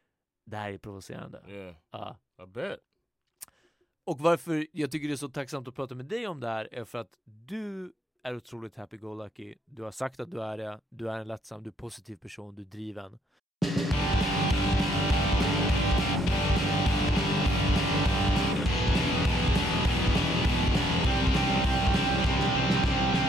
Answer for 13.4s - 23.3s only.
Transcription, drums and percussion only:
13.62 snare medium
13.76 snare medium
13.91 kick loud
13.91 open hi-hat medium
14.13 kick medium
14.20 snare loud
14.20 open hi-hat medium
14.50 kick loud
14.50 open hi-hat medium
14.73 kick medium
14.79 snare loud
14.79 open hi-hat medium
15.10 kick loud
15.10 open hi-hat medium
15.32 kick medium
15.40 snare loud
15.40 open hi-hat medium
15.69 kick loud
15.69 open hi-hat medium
15.91 kick medium
15.98 snare loud
15.98 open hi-hat medium
16.28 kick medium
16.28 open hi-hat medium
16.50 kick medium
16.56 snare loud
16.56 open hi-hat medium
16.86 kick loud
16.86 open hi-hat medium
17.09 kick loud
17.16 snare loud
17.16 open hi-hat medium
17.46 kick loud
17.46 open hi-hat medium
17.68 kick medium
17.76 snare loud
17.76 open hi-hat medium
18.05 kick loud
18.05 open hi-hat medium
18.28 kick medium
18.36 snare loud
18.36 open hi-hat medium
18.66 kick loud
18.66 crash medium
18.88 kick medium
18.95 snare loud
18.95 open hi-hat medium
19.25 kick loud
19.25 open hi-hat medium
19.48 kick medium
19.55 snare loud
19.55 open hi-hat medium
19.85 kick loud
19.85 open hi-hat medium
20.07 kick medium
20.15 snare loud
20.15 open hi-hat medium
20.45 kick loud
20.45 open hi-hat medium
20.67 kick medium
20.75 snare loud
20.75 open hi-hat medium
21.04 kick loud
21.04 open hi-hat medium
21.27 kick medium
21.34 snare loud
21.34 open hi-hat medium
21.64 kick loud
21.64 open hi-hat medium
21.87 kick medium
21.94 snare loud
21.94 open hi-hat medium
22.24 kick loud
22.24 snare medium
22.40 snare medium
22.70 snare medium
22.84 kick loud
22.84 snare loud
23.14 snare loud

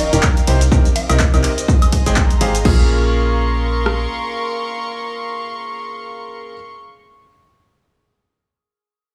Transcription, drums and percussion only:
0.13 closed hi-hat medium
0.13 shaker medium
0.23 kick loud
0.23 clap loud
0.23 shaker medium
0.37 closed hi-hat medium
0.37 shaker soft
0.47 open hi-hat medium
0.47 ride medium
0.61 closed hi-hat medium
0.61 shaker medium
0.72 kick loud
0.72 shaker medium
0.85 closed hi-hat soft
0.85 shaker soft
0.96 open hi-hat loud
0.96 ride medium
1.10 closed hi-hat medium
1.10 high woodblock medium
1.10 shaker medium
1.19 kick loud
1.19 clap loud
1.19 shaker medium
1.34 closed hi-hat soft
1.34 high woodblock medium
1.34 shaker soft
1.44 clap soft
1.44 open hi-hat medium
1.44 ride medium
1.58 closed hi-hat medium
1.58 shaker medium
1.68 kick loud
1.68 shaker medium
1.82 closed hi-hat medium
1.82 high woodblock medium
1.82 shaker soft
1.92 kick medium
1.92 open hi-hat loud
1.92 ride medium
2.06 closed hi-hat medium
2.06 shaker medium
2.16 kick loud
2.16 clap loud
2.16 shaker medium
2.30 closed hi-hat medium
2.30 shaker soft
2.41 open hi-hat medium
2.41 ride medium
2.55 closed hi-hat medium
2.55 shaker medium
2.65 kick loud
2.65 crash medium
3.86 cross-stick medium

